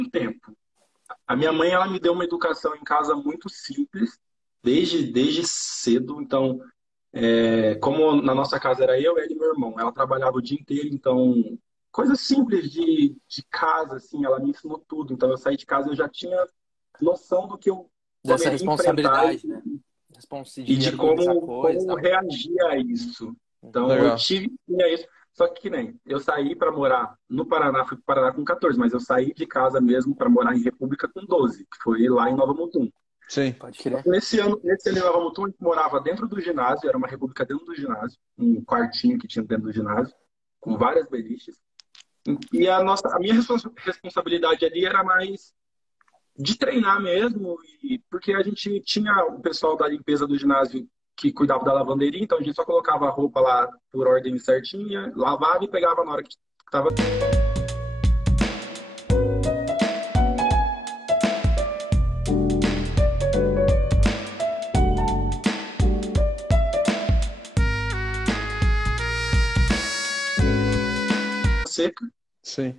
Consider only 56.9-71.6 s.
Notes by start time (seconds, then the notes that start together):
Already playing: G#1
56.97 B4, snare, closed hi-hat
57.21 C#5, closed hi-hat
57.33 kick, closed hi-hat
57.56 A#1, closed hi-hat
57.68 closed hi-hat
58.04 kick, closed hi-hat
58.26 B1, kick, closed hi-hat
58.38 snare, closed hi-hat
58.62 closed hi-hat
58.75 closed hi-hat
58.98 closed hi-hat
59.09 G#1 B3 C#4 F#4 A#4 B4, kick, closed hi-hat
59.43 A#1 D#5, closed hi-hat
59.68 E5, closed hi-hat
59.79 snare, closed hi-hat
60.03 closed hi-hat
60.15 A#3 B3 C#4 F#4 F#5, kick, closed hi-hat
60.38 G#5, closed hi-hat
60.51 G#5, kick, closed hi-hat
60.87 closed hi-hat
61.08 E5, closed hi-hat
61.21 snare, closed hi-hat
61.44 kick, closed hi-hat
61.57 D5, closed hi-hat
61.80 closed hi-hat
61.92 E1, kick, closed hi-hat
62.26 G3 A3 D4 F#4, closed hi-hat
62.50 closed hi-hat
62.62 snare, closed hi-hat
62.85 closed hi-hat
62.97 D5, kick, closed hi-hat
63.20 F#1 C#5, closed hi-hat
63.33 G3 A3 D4 F#4 B4, closed hi-hat
63.57 C#5
63.68 D5, kick, closed hi-hat
63.91 G1, kick, closed hi-hat
64.03 snare, closed hi-hat
64.27 closed hi-hat
64.39 E5, closed hi-hat
64.62 closed hi-hat
64.74 E1 G3 A3 D4 F#4 F#5, kick, closed hi-hat
64.97 A5, closed hi-hat
65.08 F#1, closed hi-hat
65.32 closed hi-hat
65.44 snare, closed hi-hat
65.80 G3 A3 D4 F#4, kick, closed hi-hat
66.03 closed hi-hat
66.15 D5, kick, closed hi-hat
66.38 closed hi-hat
66.51 E5, kick, closed hi-hat
66.73 D5, closed hi-hat
66.85 E5, snare, closed hi-hat
67.09 kick
67.22 closed hi-hat
67.45 closed hi-hat
67.57 G#1 A#4, kick, closed hi-hat
67.90 F#4, closed hi-hat
68.14 closed hi-hat
68.26 G#4, snare, closed hi-hat
68.50 closed hi-hat
68.62 kick, closed hi-hat
68.85 A#1, closed hi-hat
68.98 A#4, closed hi-hat
69.33 kick, closed hi-hat
69.55 B1, kick, closed hi-hat
69.68 C#5, snare, closed hi-hat
69.92 closed hi-hat
70.05 closed hi-hat
70.27 closed hi-hat
70.37 G#1 G#3 C#4 F#4 A4 B4, kick, closed hi-hat
70.47 B4
70.72 A#1, closed hi-hat
70.96 closed hi-hat
71.08 snare, closed hi-hat
71.32 closed hi-hat
71.44 A#4, kick, closed hi-hat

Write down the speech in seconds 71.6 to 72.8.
seca. Sim.